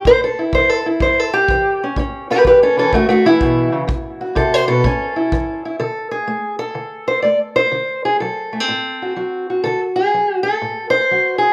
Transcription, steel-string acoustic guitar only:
Already playing: C#4
0.06 A2 C5
0.24 A4
0.39 E4
0.53 E3 C5
0.69 A4
0.86 E4
1.01 E3 C5
1.20 A4
1.33 G4
1.50 E3
1.84 C#4
1.97 A2 C#4
2.30 C#4 G4 B4
2.44 E3 G4 B4
2.63 C#4 A4
2.77 E3 C#4 A4
2.93 E3 A3 F#4
3.09 A3 F#4
3.25 E3 E4
3.42 B2
3.72 C#3
3.87 D3
4.21 F#4
4.35 C3 A4
4.54 C5
4.68 B2 A4
4.84 A2 C#4
5.16 E4
5.33 E3
5.65 E4
5.79 D3 A4
6.11 G#4
6.27 A3
6.59 A4
6.75 D3
7.08 C5
7.22 A3 D5
7.56 C5
7.72 D3
8.05 G#4
8.20 F#3 A4
8.53 A3
8.60 C4
8.68 A2
9.02 F#4
9.16 F#3 F#4
9.50 F#4
9.64 D3 A4
9.96 G#4
10.14 F#3
10.43 A4
10.62 A2
10.90 C5
11.11 F#3 F#4
11.38 G#4

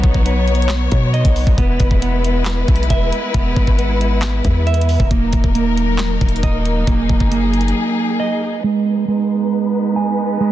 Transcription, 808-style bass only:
0.04 B1
0.92 B2
1.25 B1
1.47 B1
1.58 E1
1.80 E1
2.68 B1
2.90 E1
3.34 E1
3.56 G#1
4.45 E2
5.00 E1
5.11 D#1
5.33 D#1
5.44 D#1
6.21 D#1
6.43 D#1
6.87 D#1
7.09 D#1
7.20 F#1

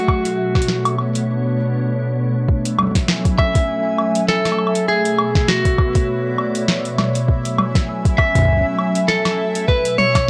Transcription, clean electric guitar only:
Already playing: F#4
3.39 E5
4.28 A4
4.88 G#4
5.48 F#4
8.18 E5
9.08 A4
9.68 B4
9.98 C#5

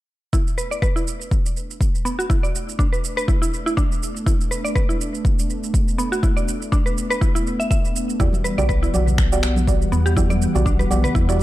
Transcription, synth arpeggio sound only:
0.33 E4
0.58 B4
0.71 D5
0.82 B4
0.96 E4
2.05 B3
2.19 F#4
2.30 E4
2.43 D5
2.79 D4
2.93 B4
3.17 B4
3.28 E4
3.42 E4
3.66 E4
3.77 D4
4.26 E4
4.51 B4
4.65 D5
4.75 B4
4.89 E4
5.98 B3
6.12 F#4
6.23 E4
6.37 D5
6.72 D4
6.86 B4
7.10 B4
7.21 E4
7.35 E4
7.60 E5
7.71 E5
8.20 E4
8.44 B4
8.58 D5
8.69 B4
8.83 E4
9.92 B3
10.06 G4
10.16 E4
10.30 D5
10.66 D4
10.79 B4
11.04 B4
11.15 E4
11.29 E4

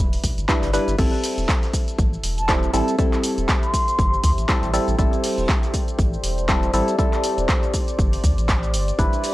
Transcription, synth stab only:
Already playing: G3 D4 E4 B4
0.48 G3 D4 E4 B4
0.74 G3 D4 E4 B4
0.98 G3 C4 E4 A4
2.48 G3 C4 E4 A4
2.73 G3 C4 E4 A4
2.98 G3 C4 E4 A4
4.49 G3 C4 E4 A4
4.74 G3 C4 E4 A4
4.98 G3 C4 E4 A4
6.49 G3 C4 E4 A4
6.74 G3 C4 E4 A4
6.99 G3 C4 E4 A4
8.99 G3 D4 E4 B4

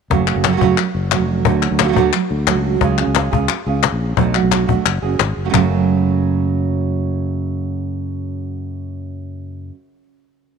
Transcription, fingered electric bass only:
0.10 F#1
0.36 F#1
0.61 F#1
0.95 F#1
1.20 F1
1.46 D2
1.71 D2
1.96 D2
2.31 D2
2.55 C#2
2.81 C#2
3.07 C#2
3.33 C#2
3.66 C#2
3.92 A#1
4.17 B1
4.43 B1
4.69 B1
4.86 F#1
5.02 F#1
5.20 G#1
5.37 F#1
5.53 F#1

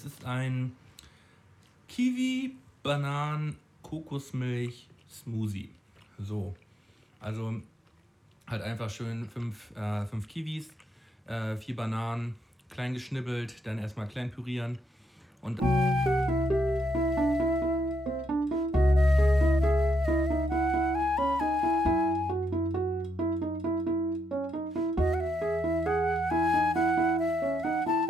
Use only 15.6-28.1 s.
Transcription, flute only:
15.61 G5
16.06 F#5
16.29 E5
16.52 E5
18.74 D#5
18.96 D#5
19.61 E5
20.05 D#5
20.27 E5
20.49 F#5
20.95 G#5
21.18 B5
21.40 G#5
24.99 D#5
25.14 F#5
25.20 E5
25.86 F#5
26.30 G#5
26.75 F#5
27.19 E5
27.63 F#5
27.87 A5

